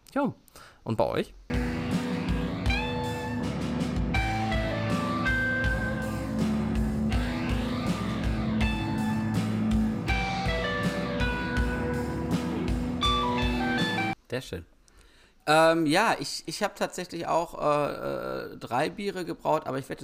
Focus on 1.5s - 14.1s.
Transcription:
Already playing: E2 E3 G3 B3 E4
1.54 kick, open hi-hat
1.90 F#2, snare, open hi-hat
2.12 snare
2.29 kick, open hi-hat
2.66 E2, kick, open hi-hat
2.70 A5
3.04 open hi-hat
3.39 D2, snare
3.60 snare
3.80 snare
3.96 kick
4.14 A2 E3 A3 C4 E4 G5, kick, open hi-hat, crash
4.52 E5, kick, open hi-hat
4.71 D5
4.89 E2, snare, open hi-hat
5.26 C5, kick, open hi-hat
5.64 C2, kick, open hi-hat
6.02 open hi-hat
6.38 D2, snare, open hi-hat
6.75 kick, open hi-hat
7.10 E2 A2 E3 A3 C4 E4, kick, open hi-hat
7.49 kick, open hi-hat
7.85 C2, snare, open hi-hat
8.08 snare
8.24 kick, open hi-hat
8.61 G1 A5, kick, open hi-hat
8.98 open hi-hat
9.34 A1, snare, open hi-hat
9.71 kick, snare, open hi-hat
10.07 B1 E3 G3 B3 E4 G5, kick, crash
10.46 E5, kick, open hi-hat
10.64 D5
10.82 C2, snare, open hi-hat
11.20 B4, kick, open hi-hat
11.57 D2, kick, open hi-hat
11.94 open hi-hat
12.30 E2, snare, open hi-hat
12.68 kick, snare, open hi-hat
13.02 B2 E3 G3 B3 E4 D6, kick, open hi-hat
13.23 B5
13.38 A5, kick
13.42 open hi-hat
13.60 G5
13.78 A2 A5, snare, open hi-hat
13.98 G5, snare

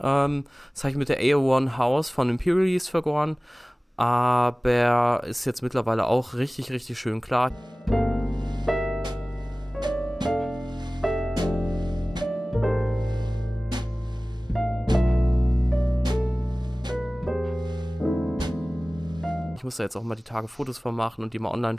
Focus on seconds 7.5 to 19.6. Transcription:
Already playing: E3 A#3 D4 G4 A#4 C5 D5 D#5 E5
7.87 G1 A#3 C4, brush sweep
7.91 G4 A4 A#4 F5
8.67 G4 A#4 E5
9.04 brush sweep, snare, hi-hat pedal
9.75 C#5
9.82 D5, snare
10.20 F1, brush sweep, snare
10.25 A4 D5 F5
11.03 G4 A4 E5
11.36 F3 A3, brush sweep, snare, hi-hat pedal
11.40 D4 G4
12.15 muted upright bass stroke, snare
12.21 D5
12.53 A1 A#4, brush sweep
12.62 G4 A4 C5
13.71 brush sweep, snare, hi-hat pedal
14.50 A1
14.55 F5
14.87 B1 D3 A3 B3, brush sweep, snare
14.91 F4 A4 E5
15.72 D5
16.05 brush sweep, snare, hi-hat pedal
16.10 A4
16.84 snare
16.89 B4
17.22 E2, brush sweep
17.26 G4 G#4 C5
18.00 D3 G#3 C4
18.05 E4
18.39 E2, brush sweep, snare, hi-hat pedal
19.23 F5

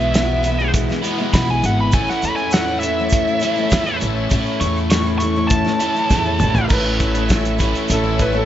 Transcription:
Already playing: B1 E2 B2 E3 G#3 B3 E4 G#4 B4 E5
0.14 E2 B2 E3 G#3 B3 E4, snare, closed hi-hat, shaker
0.43 E3 G#3 B3 E4, closed hi-hat, shaker
0.60 E3 G#3 B3 E4
0.74 kick, closed hi-hat, shaker
0.89 E3 G#3 B3 E4, snare
1.04 E2 B2 E3 G#3 B3 E4, closed hi-hat, shaker
1.18 E3 G#3 B3 E4
1.33 B1 E2 B2 E3 G#3 B3 E4 B5, kick, snare, closed hi-hat, shaker
1.48 E3 G#3 B3 E4 G#5, shaker
1.63 G#1 E3 G#3 B3 E4 F#5, closed hi-hat, shaker
1.80 B5
1.92 A1 A2 E3 A3 C#4 E4 A4 C#5 E5 G#5, kick, closed hi-hat, shaker
2.07 F#5, snare, shaker
2.22 E2 E3 A3 C#4 E4 B5, closed hi-hat, shaker
2.36 G#5, shaker
2.51 A2 E3 A3 C#4 E4 F#5, snare, closed hi-hat, shaker
2.80 E3 A3 C#4 E5, closed hi-hat, shaker
2.85 E4
2.98 A3 C#4 E4
3.10 kick, closed hi-hat, shaker
3.28 A3 C#4 E4
3.40 E3 A3 C#4, closed hi-hat, shaker
3.44 A2 E4
3.56 A3 C#4 E4
3.70 E2 A2 E3 A3 C#4 E4, kick, snare, closed hi-hat, shaker
3.86 A3 C#4 E4, shaker
4.01 A1 E3 A3 C#4 E4, closed hi-hat, shaker
4.30 A1 A2 E3 A3 C#4 E4 A4 C#5, kick, closed hi-hat, shaker
4.46 shaker
4.60 E2 E3 A3 C#4 E4 C#6, closed hi-hat, shaker
4.77 shaker
4.90 A2 E3 A3 C#4 E4 C#6, snare, closed hi-hat, shaker
5.06 shaker
5.18 E3 A3 C#4 C#6, closed hi-hat, shaker
5.23 E4
5.36 A3 C#4 E4
5.48 A5, kick, closed hi-hat, shaker
5.64 A3 C#4 E4, snare
5.80 A2 E3 A3 C#4 E4, closed hi-hat, shaker
5.95 A3 C#4 E4, shaker
6.10 E2 A2 E3 A3 C#4 E4, kick, snare, shaker
6.26 A3 C#4 E4
6.39 A1 E3 A3 C#4 E4, mid tom, shaker
6.44 B3 C4
6.49 D4 E4
6.55 F4 G4, floor tom, shaker
6.61 A4 B4
6.67 A1 A2 E3 A3 A#4 C5 D5, kick, crash, shaker
6.71 C#4 E4 A4 B4 C#5 E5
6.85 A3 C#4 E4
7.00 kick, closed hi-hat, shaker
7.15 A3 C#4 E4, closed hi-hat
7.29 A2 E3 A3 C#4 E4, kick, snare, closed hi-hat, shaker
7.44 closed hi-hat, shaker
7.59 A2 E3 A3 C#4 E4, kick, closed hi-hat, shaker
7.75 closed hi-hat
7.88 A1 A4, closed hi-hat, shaker
8.03 A3 C#4 E4
8.18 E3 A3 C#4 E4 B4, kick, closed hi-hat
8.33 A3 C#4 E4 A4

